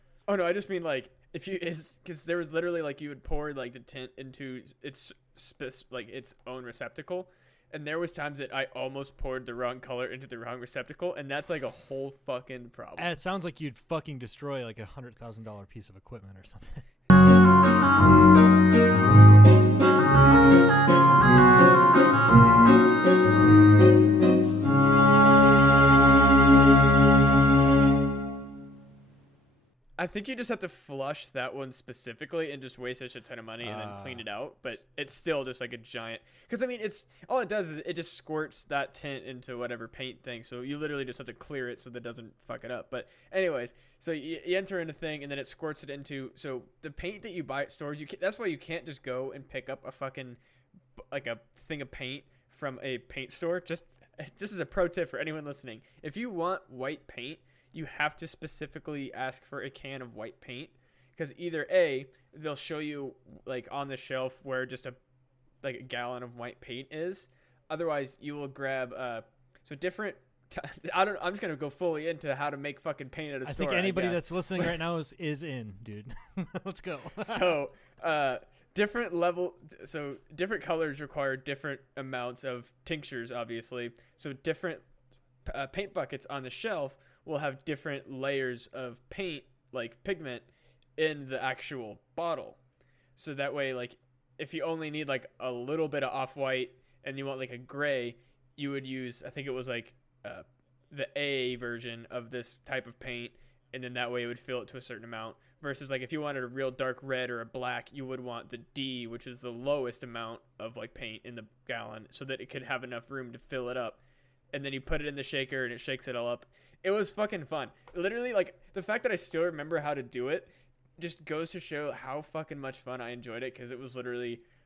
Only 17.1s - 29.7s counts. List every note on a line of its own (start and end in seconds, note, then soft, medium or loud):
17.10 17.81 F#2 soft
17.10 17.85 A#3 soft
17.10 17.97 C#4 soft
17.10 17.47 F#4 medium
17.10 17.94 A#4 soft
17.10 18.01 C#5 soft
17.26 17.35 A#3 soft
17.26 17.34 C#4 soft
17.26 17.34 C#5 soft
17.45 17.65 F4 medium
17.63 17.72 A#3 soft
17.63 17.73 C#4 soft
17.63 17.84 D#4 medium
17.63 17.71 C#5 soft
17.82 19.00 F#2 soft
17.82 18.00 C#4 soft
17.86 19.02 A#3 soft
17.91 20.12 D#4 soft
17.95 18.37 F4 medium
17.95 19.07 A#4 soft
18.00 18.28 F#1 soft
18.00 18.30 F#2 soft
18.34 18.44 A#3 soft
18.34 19.62 D#4 soft
18.34 18.44 D#4 soft
18.34 18.42 A#4 soft
18.72 18.81 A#3 soft
18.72 18.80 D#4 soft
18.72 18.81 A#4 soft
18.90 20.07 G#2 soft
18.94 20.09 C4 soft
18.98 20.12 F#4 soft
19.03 20.09 G#4 soft
19.07 19.36 G#1 soft
19.07 19.37 G#2 medium
19.44 19.52 F#3 soft
19.44 19.53 D#4 soft
19.44 19.52 C5 soft
19.79 19.88 F#3 soft
19.79 20.00 C#4 medium
19.79 19.88 D#4 soft
19.79 19.89 C5 soft
19.97 21.14 C#3 soft
19.97 20.16 D#4 soft
20.01 21.07 C#4 soft
20.06 21.12 F4 soft
20.10 21.16 G#4 soft
20.15 20.43 C#2 soft
20.15 20.44 C#3 soft
20.15 20.34 C#4 medium
20.33 20.71 A#4 medium
20.50 20.59 F3 soft
20.50 20.59 C#4 soft
20.50 20.58 C#5 soft
20.69 20.87 G#4 medium
20.87 20.96 F3 soft
20.87 20.96 C#4 soft
20.87 21.23 F4 medium
20.87 20.96 C#5 soft
21.04 22.21 B2 soft
21.08 22.15 C#4 soft
21.13 22.25 F4 soft
21.17 22.28 G#4 soft
21.22 21.49 B1 soft
21.22 21.51 B2 soft
21.22 21.39 G#4 medium
21.38 21.76 F#4 medium
21.58 21.66 F3 soft
21.58 21.67 C#4 soft
21.58 21.66 C#5 soft
21.75 21.95 F4 medium
21.94 22.03 F3 soft
21.94 22.03 C#4 soft
21.94 22.11 D#4 medium
21.94 22.02 C#5 soft
22.11 23.33 A#2 soft
22.11 22.30 C#4 medium
22.16 23.35 C#4 soft
22.20 23.31 F#4 soft
22.25 22.67 F4 medium
22.25 23.39 A#4 soft
22.29 22.57 A#1 soft
22.29 22.58 A#2 soft
22.65 22.75 F#3 soft
22.65 22.74 C#4 soft
22.65 24.00 D#4 soft
22.65 22.74 C#5 soft
23.04 23.12 F#3 soft
23.04 23.12 C#4 soft
23.04 23.14 C#5 soft
23.23 24.56 G#2 soft
23.27 24.59 D#4 soft
23.32 24.61 F#4 soft
23.36 24.63 C5 soft
23.40 23.70 G#1 soft
23.40 23.72 G#2 soft
23.79 23.87 F#3 soft
23.79 23.88 C4 soft
23.79 23.87 D#5 soft
24.21 24.29 F#3 soft
24.21 24.30 C4 soft
24.21 24.29 D#5 soft
24.63 27.85 C#2 soft
24.63 27.84 C#3 soft
24.63 28.54 C#3 soft
24.63 27.84 G#3 soft
24.63 27.84 C#4 soft
24.63 27.85 C#4 soft
24.63 27.85 F5 soft
24.70 28.58 C#4 soft
24.77 28.61 F4 soft
24.84 28.65 G#4 soft
24.91 28.68 C#5 soft
24.98 28.72 G#5 soft